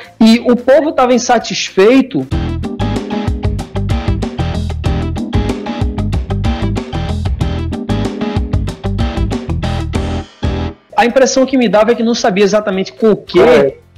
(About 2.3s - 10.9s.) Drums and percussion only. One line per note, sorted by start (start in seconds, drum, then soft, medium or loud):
2.31 kick loud
2.31 closed hi-hat medium
2.31 low conga medium
2.49 closed hi-hat soft
2.63 closed hi-hat medium
2.63 muted conga soft
2.63 high conga medium
2.81 closed hi-hat medium
2.81 high conga medium
2.96 snare loud
2.96 closed hi-hat medium
2.96 muted conga soft
3.12 high conga medium
3.27 kick loud
3.27 closed hi-hat medium
3.27 muted conga soft
3.45 kick loud
3.45 closed hi-hat medium
3.59 snare soft
3.59 closed hi-hat loud
3.59 muted conga soft
3.59 low conga medium
3.77 closed hi-hat soft
3.90 kick loud
3.90 closed hi-hat medium
3.90 muted conga soft
3.90 high conga medium
4.08 kick medium
4.08 closed hi-hat soft
4.22 snare loud
4.22 closed hi-hat medium
4.22 high conga medium
4.40 closed hi-hat soft
4.55 open hi-hat medium
4.55 muted conga soft
4.55 low conga medium
4.70 closed hi-hat soft
4.86 kick loud
4.86 closed hi-hat medium
4.86 muted conga soft
4.86 low conga medium
5.02 closed hi-hat soft
5.17 closed hi-hat medium
5.17 muted conga soft
5.17 high conga medium
5.34 kick medium
5.34 closed hi-hat medium
5.34 high conga medium
5.49 snare loud
5.49 closed hi-hat medium
5.49 muted conga soft
5.67 high conga medium
5.81 kick loud
5.81 closed hi-hat medium
5.99 closed hi-hat medium
6.13 kick loud
6.13 snare soft
6.13 closed hi-hat loud
6.13 low conga medium
6.30 closed hi-hat soft
6.45 kick loud
6.45 closed hi-hat medium
6.45 muted conga soft
6.45 high conga medium
6.62 closed hi-hat medium
6.77 snare loud
6.77 closed hi-hat medium
6.77 high conga medium
6.94 closed hi-hat soft
7.09 open hi-hat medium
7.09 muted conga soft
7.09 low conga medium
7.25 kick loud
7.25 closed hi-hat medium
7.41 kick loud
7.41 closed hi-hat medium
7.41 low conga medium
7.59 closed hi-hat soft
7.73 closed hi-hat medium
7.73 high conga medium
7.90 closed hi-hat medium
7.90 high conga medium
8.05 snare loud
8.05 closed hi-hat medium
8.05 muted conga soft
8.22 high conga medium
8.36 kick loud
8.36 closed hi-hat medium
8.36 muted conga soft
8.54 kick loud
8.54 closed hi-hat medium
8.67 snare soft
8.67 closed hi-hat loud
8.67 muted conga soft
8.67 low conga medium
8.86 closed hi-hat soft
8.99 kick loud
8.99 closed hi-hat medium
8.99 muted conga soft
8.99 high conga medium
9.17 kick medium
9.17 closed hi-hat soft
9.32 snare loud
9.32 closed hi-hat medium
9.32 muted conga soft
9.32 high conga medium
9.50 closed hi-hat soft
9.64 open hi-hat medium
9.64 low conga medium
9.80 closed hi-hat medium
9.95 kick loud
9.95 snare loud
9.95 crash medium
10.44 kick loud
10.44 snare loud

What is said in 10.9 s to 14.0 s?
A impressão que me dava é que não sabia exatamente com o que, É.